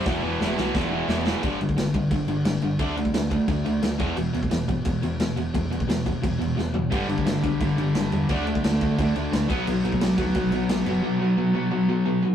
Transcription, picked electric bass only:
X:1
M:4/4
L:1/8
Q:1/4=175
K:Em
V:1 name="Picked electric bass" clef=bass
E,,, E,,, E,,, B,,, E,,,2 E,,,2 | G,,, G,,, G,,, B,,, G,,, G,,, G,,, G,,, | D,,2 D,,2 D,, D,, D,, E,,, | E,,, E,,, E,,, G,,, E,,, E,,, E,,, E,,, |
E,,,2 E,,,2 E,,, E,,, E,,, E,,, | G,,, G,,, G,,, B,,, G,,, G,,, G,,, E,, | D,,2 D,,2 D,, D,, D,, B,,, | B,,, B,,, B,,, D,, B,,, B,,, B,,, F,,, |
z8 |]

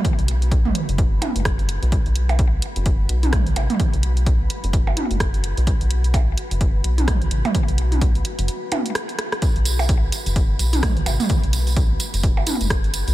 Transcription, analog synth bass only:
X:1
M:4/4
L:1/16
Q:"Swing 16ths" 1/4=128
K:Clyd
V:1 name="Analog synth bass" clef=bass
z B,,,4- B,,, z F,,,3 z F,,,4 B,,,- | B,,, B,,,4- B,,, z F,,,3 B,,,4 A,,, z | z B,,,4- B,,, z F,,,3 z F,,,4 B,,,- | B,,, B,,,4- B,,, z F,,,3 B,,,4 A,,, z |
z B,,,4- B,,, z F,,, z8 | z B,,,4- B,,, z F,,,3 B,,,4 A,,, z | z B,,,4- B,,, z F,,,3 z F,,,4 B,,, |]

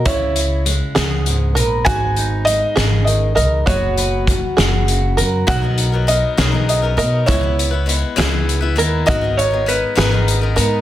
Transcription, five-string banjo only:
X:1
M:6/8
L:1/8
Q:3/8=67
K:C#dor
V:1 name="Five-string banjo"
E2 z G2 A | F2 z G2 A | F2 z G2 A | F2 z G2 A |
E2 z G2 A | F2 z G2 A |]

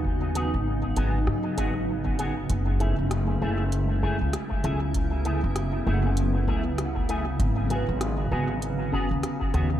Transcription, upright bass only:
X:1
M:4/4
L:1/16
Q:"Swing 16ths" 1/4=98
K:F#dor
V:1 name="Upright bass" clef=bass
D,,3 G,,,3 G,,,2 G,, z G,,,6 | F,,,3 F,,,3 F,,,4- F,,, C,, z2 C,,2- | C,,3 F,,,3 F,,,4 C,,6 | G,,,3 G,,,3 G,,,4- G,,, D,, z2 D,,2 |]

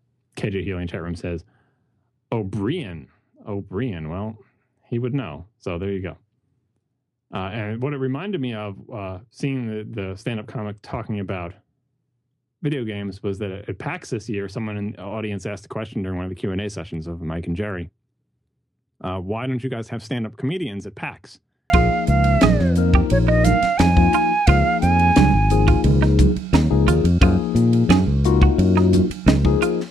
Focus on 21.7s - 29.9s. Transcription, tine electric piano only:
X:1
M:4/4
L:1/16
Q:1/4=88
K:Dblyd
V:1 name="Tine electric piano"
[F,B,EA]4 z2 [F,B,EB]4- [F,B,EB] z2 [F,B,EF]2 z | [F,B,EA]4 z2 [F,B,EA]4- [F,B,EA] z2 [F,B,EA]2 z | [F,B,EA]4 z2 [B,EF_G]4- [B,EFG] z2 [F,B,EA]2 z |]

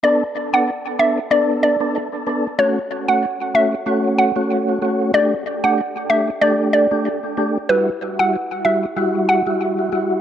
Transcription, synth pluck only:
X:1
M:4/4
L:1/16
Q:"Swing 16ths" 1/4=94
K:Bm
V:1 name="Synth pluck"
d z2 f z2 e z d z d z4 z | c z2 f z2 e z3 f z4 z | d z2 f z2 e z d z d z4 z | B z2 f z2 e z3 f z4 z |]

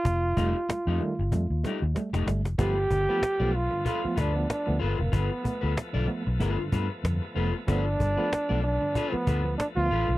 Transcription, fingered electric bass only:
X:1
M:4/4
L:1/16
Q:"Swing 16ths" 1/4=94
K:Gmix
V:1 name="Fingered electric bass" clef=bass
F,,,2 F,,, z2 F,, z G,,, F,, _E,, z E,, z F,,, G,,, F,,, | G,,,2 G,,, z2 B,,,2 z3 D,,2 z D,, G,,, F,,, | G,,, z2 D,, z B,,, z B,,, G,,, z G,, z F,, z F,,, z | G,,,2 G,,, z2 B,,,2 z3 D,,2 z D,, A,,, B,,, |]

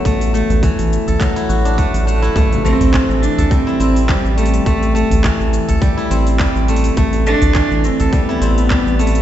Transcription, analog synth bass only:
X:1
M:4/4
L:1/16
Q:"Swing 16ths" 1/4=104
K:Ador
V:1 name="Analog synth bass" clef=bass
A,,,3 A,,, z A,,, z A,,, z2 A,,,3 A,,,3 | A,,,3 A,,, z A,,, z A,,, z2 A,,,3 A,,,3 | A,,,3 A,,, z A,,, z A,,, z2 A,,,3 A,,,3 | A,,,3 A,,, z A,,, z A,,, z2 A,,,3 A,,,3 |]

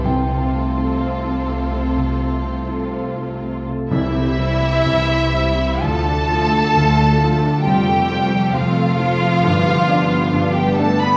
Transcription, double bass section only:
X:1
M:4/4
L:1/8
Q:1/4=64
K:C
V:1 name="Double bass section" clef=bass
C,,8 | C,,2 C,,2 D,,2 D,,2 | F,,2 F,,2 G,,2 G,,2 |]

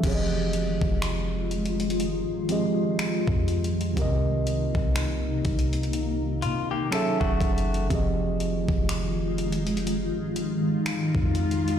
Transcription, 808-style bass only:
X:1
M:4/4
L:1/16
Q:"Swing 16ths" 1/4=61
K:Fm
V:1 name="808-style bass" clef=bass
F,,,3 F,,,6 z4 F,,3 | C,,3 C,,3 C,,4 C,2 z _G,,, G,,,2 | F,,,3 F,,,6 z4 F,,3 |]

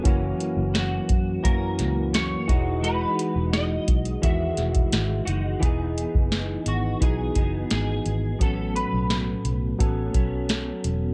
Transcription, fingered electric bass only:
X:1
M:4/4
L:1/16
Q:1/4=86
K:E
V:1 name="Fingered electric bass" clef=bass
F,,,2 z F,,,3 F,,2 F,,2 C,,4 E,,,2- | E,,,2 z E,,,3 B,,,2 E,,2 E,,,2 G,,,2 F,,,2 | E,,,3 F,,,3 G,,,2 B,,,2 F,,,2 G,,,2 G,,,2 | A,,,3 B,,,3 B,,,2 A,,,2 B,,,4 E,,,2 |]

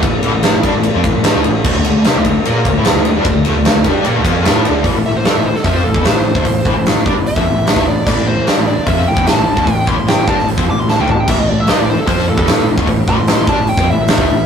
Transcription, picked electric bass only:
X:1
M:4/4
L:1/16
Q:1/4=149
K:Am
V:1 name="Picked electric bass" clef=bass
A,,,2 A,,, A,,, A,,, A,,, G,, A,,,2 F,, A,,, A,,, A,,, D,, A,,,2 | D,, D,, D,, D,, C, D,, D,, z _B,,2 D,, A,, D,, D,, D,, G,, | D,,2 D,, D,, D,, D,, G,,2 _B,, D,, F,,2 A,,2 D,,2 | A,,, A,,, A,,, A,,, G,, A,,, A,,, z F,,2 A,,, E,, A,,, A,,, A,,, D,, |
A,,,2 A,,, A,,, A,,, A,,, G,, A,,,2 F,, A,,, A,,, A,,, D,, A,,,2 | A,,, A,,, A,,, A,,, G,, A,,, A,,, z F,,2 A,,, E,, A,,, A,,, A,,, D,, | A,,,2 A,,, A,,, A,,, A,,, G,, A,,,2 F,, A,,, A,,, A,,, D,, A,,,2 | A,,, A,,, A,,, A,,, G,, A,,, A,,, z F,,2 A,,, E,, A,,, A,,, A,,, D,, |
A,,,2 A,,, A,,, A,,, A,,, G,, A,,,2 F,, A,,, A,,, A,,, D,, A,,,2 |]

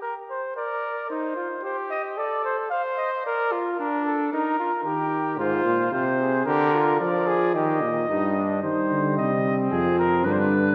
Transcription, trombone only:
X:1
M:4/4
L:1/8
Q:1/4=112
K:Eb
V:1 name="Trombone" clef=bass
z8 | z8 | z2 E,2 A,, B,, C,2 | D,2 F,2 E, B,, G,,2 |
[K:Cm] G,4 F,2 D,2 |]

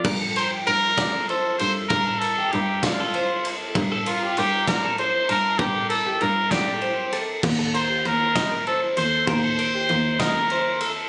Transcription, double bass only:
X:1
M:6/8
L:1/8
Q:3/8=65
K:Gm
V:1 name="Double bass" clef=bass
G,,2 G,,3 G,, | G,,2 G,,4 | G,,2 G,,3 G,, | G,,2 G,,4 |
E,,2 E,,3 E,, | E,,2 E,,4 |]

